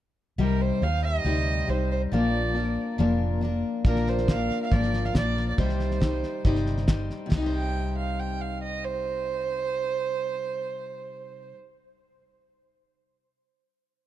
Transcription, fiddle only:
0.41 0.63 A#4 medium
0.61 0.85 C5 medium
0.83 1.04 F5 loud
1.04 1.71 D#5 loud
1.70 1.91 C5 medium
1.92 2.01 C5 medium
2.13 2.95 D5 medium
3.87 4.11 A#4 medium
4.09 4.32 C5 medium
4.31 4.62 F5 loud
4.63 4.74 F5 medium
4.72 5.07 D5 medium
5.05 5.16 F5 medium
5.17 5.47 D5 medium
5.49 5.58 D5 medium
5.61 6.86 C5 medium
7.55 7.97 G5 medium
7.98 8.21 F5 medium
8.20 8.42 G5 medium
8.41 8.62 F5 medium
8.63 8.86 D#5 medium
8.85 11.56 C5 loud

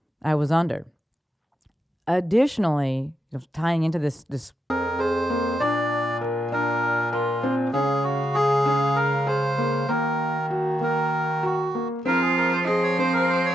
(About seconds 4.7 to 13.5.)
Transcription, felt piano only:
4.70 4.84 C4 medium
4.99 5.22 G#4 medium
5.30 5.53 A#3 medium
5.60 6.06 D4 medium
6.21 6.44 A#4 medium
6.52 6.98 D4 medium
7.13 7.35 A#4 medium
7.43 7.66 C4 medium
7.74 8.19 C#4 loud
8.35 8.58 G#4 medium
8.66 9.12 C#4 medium
9.27 9.50 G#4 medium
9.58 9.81 A#3 medium
9.89 10.35 A#3 medium
10.50 10.74 F#4 medium
10.81 11.28 A#3 medium
11.43 11.66 F#4 medium
11.75 11.98 A#3 medium
12.06 12.52 C4 medium
12.68 12.91 G#4 medium
12.99 13.45 C4 medium

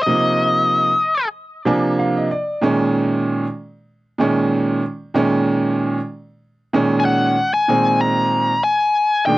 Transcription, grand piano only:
0.06 0.89 C3 medium
0.06 0.90 F3 medium
0.06 0.90 A#3 medium
0.06 0.90 D#4 medium
1.65 2.27 C3 medium
1.65 2.27 F3 medium
1.65 2.27 A#3 medium
1.65 2.27 D4 medium
1.65 1.96 G#5 medium
1.99 2.15 F5 medium
2.17 2.29 D#5 medium
2.31 2.60 D5 medium
2.61 3.44 A#2 medium
2.61 3.44 D#3 medium
2.61 3.44 G#3 medium
2.61 3.44 C#4 medium
4.18 4.80 A#2 medium
4.18 4.81 D#3 medium
4.18 4.81 G#3 medium
4.18 4.81 C#4 medium
5.14 5.97 A#2 medium
5.14 5.97 D#3 medium
5.14 5.97 G#3 medium
5.14 5.97 C#4 medium
6.73 7.34 A#2 medium
6.73 7.34 D#3 medium
6.73 7.34 G#3 medium
6.73 7.35 C#4 medium
7.68 8.50 A#2 medium
7.68 8.51 D#3 medium
7.68 8.51 G#3 medium
7.68 8.51 C4 medium
9.27 9.37 A#2 medium
9.27 9.37 D#3 medium
9.27 9.37 G#3 medium
9.27 9.37 D4 medium

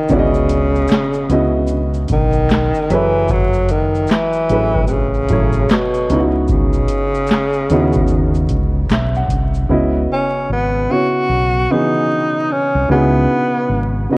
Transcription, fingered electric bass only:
0.09 0.85 C#2 loud
1.29 2.05 C#2 loud
2.10 2.71 B1 medium
2.90 4.06 F#1 loud
4.50 5.26 A1 medium
5.30 5.66 A1 medium
6.10 6.85 C#2 medium
7.70 8.06 D#2 medium
8.10 8.46 D#2 loud
8.50 8.86 C#2 medium
8.89 9.26 B1 medium
9.28 9.65 C2 medium
9.69 10.06 C#2 loud
10.49 10.86 G#1 medium
11.29 11.66 B1 medium
12.75 12.88 C2 medium
12.89 13.26 C#2 loud
13.69 14.06 G#1 medium

